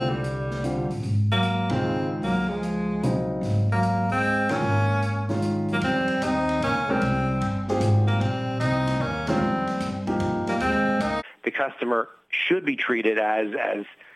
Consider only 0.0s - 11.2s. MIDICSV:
0, 0, Header, 1, 7, 480
1, 0, Start_track
1, 0, Tempo, 398671
1, 1245, Time_signature, 3, 2, 24, 8
1, 13519, End_track
2, 0, Start_track
2, 0, Title_t, "Grand piano"
2, 0, Program_c, 0, 0
2, 771, Note_on_c, 0, 50, 48
2, 771, Note_on_c, 0, 55, 41
2, 771, Note_on_c, 0, 60, 43
2, 775, Note_on_c, 0, 65, 53
2, 1057, Note_off_c, 0, 50, 0
2, 1057, Note_off_c, 0, 55, 0
2, 1057, Note_off_c, 0, 60, 0
2, 1059, Note_off_c, 0, 65, 0
2, 2047, Note_on_c, 0, 51, 59
2, 2049, Note_on_c, 0, 49, 54
2, 2049, Note_on_c, 0, 56, 56
2, 2061, Note_on_c, 0, 65, 67
2, 2653, Note_off_c, 0, 51, 0
2, 2654, Note_off_c, 0, 49, 0
2, 2654, Note_off_c, 0, 56, 0
2, 2660, Note_off_c, 0, 65, 0
2, 3650, Note_on_c, 0, 49, 63
2, 3654, Note_on_c, 0, 54, 54
2, 3664, Note_on_c, 0, 60, 59
2, 3666, Note_on_c, 0, 63, 65
2, 4383, Note_off_c, 0, 49, 0
2, 4385, Note_off_c, 0, 54, 0
2, 4390, Note_off_c, 0, 60, 0
2, 4392, Note_off_c, 0, 63, 0
2, 5418, Note_on_c, 0, 51, 63
2, 5420, Note_on_c, 0, 56, 55
2, 5425, Note_on_c, 0, 65, 66
2, 5429, Note_on_c, 0, 61, 51
2, 5554, Note_off_c, 0, 51, 0
2, 5555, Note_off_c, 0, 56, 0
2, 5558, Note_off_c, 0, 65, 0
2, 5560, Note_off_c, 0, 61, 0
2, 6368, Note_on_c, 0, 51, 60
2, 6375, Note_on_c, 0, 61, 56
2, 6379, Note_on_c, 0, 56, 55
2, 6379, Note_on_c, 0, 65, 68
2, 6973, Note_off_c, 0, 51, 0
2, 6977, Note_off_c, 0, 61, 0
2, 6979, Note_off_c, 0, 56, 0
2, 6979, Note_off_c, 0, 65, 0
2, 8297, Note_on_c, 0, 56, 58
2, 8297, Note_on_c, 0, 61, 58
2, 8306, Note_on_c, 0, 67, 58
2, 8310, Note_on_c, 0, 70, 69
2, 8434, Note_off_c, 0, 56, 0
2, 8434, Note_off_c, 0, 61, 0
2, 8438, Note_off_c, 0, 67, 0
2, 8440, Note_off_c, 0, 70, 0
2, 9264, Note_on_c, 0, 67, 65
2, 9265, Note_on_c, 0, 65, 62
2, 9266, Note_on_c, 0, 60, 64
2, 9268, Note_on_c, 0, 68, 77
2, 9862, Note_off_c, 0, 65, 0
2, 9862, Note_off_c, 0, 67, 0
2, 9863, Note_off_c, 0, 60, 0
2, 9864, Note_off_c, 0, 68, 0
2, 11177, Note_on_c, 0, 51, 74
2, 11181, Note_on_c, 0, 56, 68
2, 11186, Note_on_c, 0, 65, 80
2, 11188, Note_on_c, 0, 61, 65
2, 11315, Note_off_c, 0, 51, 0
2, 11317, Note_off_c, 0, 56, 0
2, 11320, Note_off_c, 0, 61, 0
2, 11320, Note_off_c, 0, 65, 0
2, 12125, Note_on_c, 0, 58, 60
2, 12126, Note_on_c, 0, 67, 71
2, 12127, Note_on_c, 0, 53, 65
2, 12129, Note_on_c, 0, 63, 57
2, 12734, Note_off_c, 0, 58, 0
2, 12735, Note_off_c, 0, 53, 0
2, 12735, Note_off_c, 0, 67, 0
2, 12736, Note_off_c, 0, 63, 0
2, 13519, End_track
3, 0, Start_track
3, 0, Title_t, "Tenor saxophone"
3, 0, Program_c, 1, 66
3, 0, Note_on_c, 1, 60, 85
3, 112, Note_on_c, 1, 55, 72
3, 130, Note_off_c, 1, 60, 0
3, 1079, Note_off_c, 1, 55, 0
3, 1585, Note_on_c, 1, 58, 88
3, 2063, Note_on_c, 1, 60, 100
3, 2081, Note_off_c, 1, 58, 0
3, 2534, Note_off_c, 1, 60, 0
3, 2689, Note_on_c, 1, 58, 83
3, 2992, Note_on_c, 1, 56, 74
3, 3010, Note_off_c, 1, 58, 0
3, 3958, Note_off_c, 1, 56, 0
3, 4478, Note_on_c, 1, 58, 80
3, 4908, Note_off_c, 1, 58, 0
3, 4957, Note_on_c, 1, 60, 93
3, 5429, Note_on_c, 1, 61, 99
3, 5447, Note_off_c, 1, 60, 0
3, 6535, Note_off_c, 1, 61, 0
3, 6892, Note_on_c, 1, 58, 77
3, 6953, Note_off_c, 1, 58, 0
3, 7032, Note_on_c, 1, 60, 97
3, 7497, Note_on_c, 1, 63, 98
3, 7515, Note_off_c, 1, 60, 0
3, 7970, Note_off_c, 1, 63, 0
3, 7986, Note_on_c, 1, 61, 98
3, 8313, Note_on_c, 1, 60, 85
3, 8331, Note_off_c, 1, 61, 0
3, 9260, Note_off_c, 1, 60, 0
3, 9718, Note_on_c, 1, 58, 81
3, 9885, Note_on_c, 1, 60, 91
3, 9903, Note_off_c, 1, 58, 0
3, 10346, Note_off_c, 1, 60, 0
3, 10353, Note_on_c, 1, 63, 102
3, 10860, Note_on_c, 1, 61, 95
3, 10878, Note_off_c, 1, 63, 0
3, 11179, Note_on_c, 1, 60, 85
3, 11197, Note_off_c, 1, 61, 0
3, 12134, Note_off_c, 1, 60, 0
3, 12623, Note_on_c, 1, 58, 76
3, 12691, Note_off_c, 1, 58, 0
3, 12773, Note_on_c, 1, 60, 95
3, 13263, Note_on_c, 1, 63, 94
3, 13281, Note_off_c, 1, 60, 0
3, 13519, Note_off_c, 1, 63, 0
3, 13519, End_track
4, 0, Start_track
4, 0, Title_t, "Trombone"
4, 0, Program_c, 2, 57
4, 0, Note_on_c, 2, 57, 75
4, 122, Note_on_c, 2, 50, 63
4, 140, Note_off_c, 2, 57, 0
4, 1084, Note_off_c, 2, 50, 0
4, 1588, Note_on_c, 2, 54, 72
4, 2065, Note_on_c, 2, 56, 75
4, 2083, Note_off_c, 2, 54, 0
4, 2535, Note_off_c, 2, 56, 0
4, 2694, Note_on_c, 2, 54, 75
4, 3014, Note_on_c, 2, 53, 65
4, 3032, Note_off_c, 2, 54, 0
4, 3969, Note_off_c, 2, 53, 0
4, 4484, Note_on_c, 2, 54, 68
4, 4912, Note_off_c, 2, 54, 0
4, 4938, Note_on_c, 2, 56, 80
4, 5415, Note_on_c, 2, 58, 83
4, 5433, Note_off_c, 2, 56, 0
4, 6528, Note_off_c, 2, 58, 0
4, 6874, Note_on_c, 2, 54, 65
4, 6939, Note_off_c, 2, 54, 0
4, 7047, Note_on_c, 2, 55, 73
4, 7520, Note_on_c, 2, 60, 86
4, 7538, Note_off_c, 2, 55, 0
4, 7982, Note_off_c, 2, 60, 0
4, 7988, Note_on_c, 2, 58, 70
4, 8297, Note_on_c, 2, 55, 73
4, 8315, Note_off_c, 2, 58, 0
4, 9251, Note_off_c, 2, 55, 0
4, 9750, Note_on_c, 2, 55, 71
4, 9897, Note_off_c, 2, 55, 0
4, 9897, Note_on_c, 2, 55, 81
4, 10371, Note_off_c, 2, 55, 0
4, 10376, Note_on_c, 2, 60, 91
4, 10867, Note_on_c, 2, 58, 75
4, 10885, Note_off_c, 2, 60, 0
4, 11197, Note_on_c, 2, 55, 76
4, 11215, Note_off_c, 2, 58, 0
4, 12143, Note_off_c, 2, 55, 0
4, 12609, Note_on_c, 2, 55, 64
4, 12681, Note_off_c, 2, 55, 0
4, 12772, Note_on_c, 2, 56, 74
4, 13260, Note_on_c, 2, 58, 87
4, 13278, Note_off_c, 2, 56, 0
4, 13519, Note_off_c, 2, 58, 0
4, 13519, End_track
5, 0, Start_track
5, 0, Title_t, "Upright bass"
5, 0, Program_c, 3, 32
5, 0, Note_on_c, 3, 36, 76
5, 1032, Note_off_c, 3, 36, 0
5, 1077, Note_on_c, 3, 33, 65
5, 1229, Note_off_c, 3, 33, 0
5, 1234, Note_on_c, 3, 32, 73
5, 2630, Note_off_c, 3, 32, 0
5, 2671, Note_on_c, 3, 37, 73
5, 4069, Note_off_c, 3, 37, 0
5, 4109, Note_on_c, 3, 32, 74
5, 5507, Note_off_c, 3, 32, 0
5, 5549, Note_on_c, 3, 32, 74
5, 6948, Note_off_c, 3, 32, 0
5, 7004, Note_on_c, 3, 41, 78
5, 7469, Note_off_c, 3, 41, 0
5, 7476, Note_on_c, 3, 39, 83
5, 7945, Note_off_c, 3, 39, 0
5, 7953, Note_on_c, 3, 37, 86
5, 8424, Note_off_c, 3, 37, 0
5, 8439, Note_on_c, 3, 36, 81
5, 8907, Note_off_c, 3, 36, 0
5, 8918, Note_on_c, 3, 31, 88
5, 9387, Note_off_c, 3, 31, 0
5, 9393, Note_on_c, 3, 32, 93
5, 9864, Note_off_c, 3, 32, 0
5, 9878, Note_on_c, 3, 34, 75
5, 10347, Note_off_c, 3, 34, 0
5, 10359, Note_on_c, 3, 36, 85
5, 10828, Note_off_c, 3, 36, 0
5, 10837, Note_on_c, 3, 39, 94
5, 11301, Note_off_c, 3, 39, 0
5, 11308, Note_on_c, 3, 41, 73
5, 11783, Note_off_c, 3, 41, 0
5, 11802, Note_on_c, 3, 43, 83
5, 12270, Note_off_c, 3, 43, 0
5, 12280, Note_on_c, 3, 41, 90
5, 12749, Note_off_c, 3, 41, 0
5, 12766, Note_on_c, 3, 39, 78
5, 13066, Note_off_c, 3, 39, 0
5, 13235, Note_on_c, 3, 37, 78
5, 13519, Note_off_c, 3, 37, 0
5, 13519, End_track
6, 0, Start_track
6, 0, Title_t, "Muted upright bass strokes"
6, 13086, Note_on_c, 9, 29, 37
6, 13206, Note_off_c, 9, 29, 0
6, 13519, End_track
7, 0, Start_track
7, 0, Title_t, "Drums"
7, 288, Note_on_c, 9, 42, 45
7, 408, Note_off_c, 9, 42, 0
7, 610, Note_on_c, 9, 38, 47
7, 731, Note_off_c, 9, 38, 0
7, 768, Note_on_c, 9, 42, 46
7, 888, Note_off_c, 9, 42, 0
7, 1089, Note_on_c, 9, 46, 35
7, 1209, Note_off_c, 9, 46, 0
7, 1241, Note_on_c, 9, 46, 37
7, 1361, Note_off_c, 9, 46, 0
7, 1717, Note_on_c, 9, 42, 48
7, 1837, Note_off_c, 9, 42, 0
7, 2040, Note_on_c, 9, 51, 68
7, 2048, Note_on_c, 9, 36, 73
7, 2161, Note_off_c, 9, 51, 0
7, 2169, Note_off_c, 9, 36, 0
7, 2683, Note_on_c, 9, 46, 41
7, 2804, Note_off_c, 9, 46, 0
7, 3165, Note_on_c, 9, 42, 47
7, 3285, Note_off_c, 9, 42, 0
7, 3651, Note_on_c, 9, 42, 47
7, 3771, Note_off_c, 9, 42, 0
7, 4128, Note_on_c, 9, 46, 40
7, 4131, Note_on_c, 9, 38, 35
7, 4248, Note_off_c, 9, 46, 0
7, 4252, Note_off_c, 9, 38, 0
7, 4450, Note_on_c, 9, 36, 49
7, 4570, Note_off_c, 9, 36, 0
7, 4608, Note_on_c, 9, 42, 44
7, 4729, Note_off_c, 9, 42, 0
7, 4929, Note_on_c, 9, 46, 36
7, 4931, Note_on_c, 9, 36, 52
7, 5049, Note_off_c, 9, 46, 0
7, 5051, Note_off_c, 9, 36, 0
7, 5082, Note_on_c, 9, 46, 39
7, 5202, Note_off_c, 9, 46, 0
7, 5407, Note_on_c, 9, 51, 61
7, 5411, Note_on_c, 9, 38, 74
7, 5528, Note_off_c, 9, 51, 0
7, 5531, Note_off_c, 9, 38, 0
7, 6048, Note_on_c, 9, 42, 48
7, 6168, Note_off_c, 9, 42, 0
7, 6367, Note_on_c, 9, 46, 37
7, 6370, Note_on_c, 9, 38, 41
7, 6487, Note_off_c, 9, 46, 0
7, 6491, Note_off_c, 9, 38, 0
7, 6526, Note_on_c, 9, 42, 45
7, 6647, Note_off_c, 9, 42, 0
7, 6842, Note_on_c, 9, 46, 34
7, 6962, Note_off_c, 9, 46, 0
7, 7000, Note_on_c, 9, 51, 60
7, 7120, Note_off_c, 9, 51, 0
7, 7317, Note_on_c, 9, 51, 46
7, 7437, Note_off_c, 9, 51, 0
7, 7485, Note_on_c, 9, 44, 57
7, 7485, Note_on_c, 9, 51, 65
7, 7606, Note_off_c, 9, 44, 0
7, 7606, Note_off_c, 9, 51, 0
7, 7812, Note_on_c, 9, 51, 46
7, 7932, Note_off_c, 9, 51, 0
7, 7973, Note_on_c, 9, 51, 56
7, 8094, Note_off_c, 9, 51, 0
7, 8445, Note_on_c, 9, 51, 58
7, 8566, Note_off_c, 9, 51, 0
7, 8927, Note_on_c, 9, 51, 56
7, 9047, Note_off_c, 9, 51, 0
7, 9246, Note_on_c, 9, 38, 57
7, 9366, Note_off_c, 9, 38, 0
7, 9400, Note_on_c, 9, 44, 58
7, 9400, Note_on_c, 9, 51, 65
7, 9520, Note_off_c, 9, 44, 0
7, 9520, Note_off_c, 9, 51, 0
7, 9729, Note_on_c, 9, 51, 47
7, 9849, Note_off_c, 9, 51, 0
7, 9886, Note_on_c, 9, 51, 61
7, 10006, Note_off_c, 9, 51, 0
7, 10363, Note_on_c, 9, 44, 52
7, 10363, Note_on_c, 9, 51, 71
7, 10483, Note_off_c, 9, 44, 0
7, 10483, Note_off_c, 9, 51, 0
7, 10684, Note_on_c, 9, 51, 70
7, 10687, Note_on_c, 9, 38, 45
7, 10804, Note_off_c, 9, 51, 0
7, 10808, Note_off_c, 9, 38, 0
7, 11160, Note_on_c, 9, 51, 67
7, 11164, Note_on_c, 9, 38, 76
7, 11281, Note_off_c, 9, 51, 0
7, 11284, Note_off_c, 9, 38, 0
7, 11647, Note_on_c, 9, 51, 46
7, 11650, Note_on_c, 9, 38, 48
7, 11767, Note_off_c, 9, 51, 0
7, 11771, Note_off_c, 9, 38, 0
7, 11804, Note_on_c, 9, 44, 54
7, 11804, Note_on_c, 9, 51, 62
7, 11807, Note_on_c, 9, 38, 38
7, 11924, Note_off_c, 9, 44, 0
7, 11924, Note_off_c, 9, 51, 0
7, 11928, Note_off_c, 9, 38, 0
7, 12125, Note_on_c, 9, 51, 49
7, 12128, Note_on_c, 9, 36, 55
7, 12246, Note_off_c, 9, 51, 0
7, 12248, Note_off_c, 9, 36, 0
7, 12279, Note_on_c, 9, 51, 61
7, 12399, Note_off_c, 9, 51, 0
7, 12608, Note_on_c, 9, 51, 46
7, 12611, Note_on_c, 9, 38, 47
7, 12728, Note_off_c, 9, 51, 0
7, 12732, Note_off_c, 9, 38, 0
7, 12766, Note_on_c, 9, 51, 54
7, 12886, Note_off_c, 9, 51, 0
7, 13248, Note_on_c, 9, 44, 54
7, 13248, Note_on_c, 9, 51, 66
7, 13369, Note_off_c, 9, 44, 0
7, 13369, Note_off_c, 9, 51, 0
7, 13519, End_track
0, 0, End_of_file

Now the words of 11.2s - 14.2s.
the customer should be treated as, as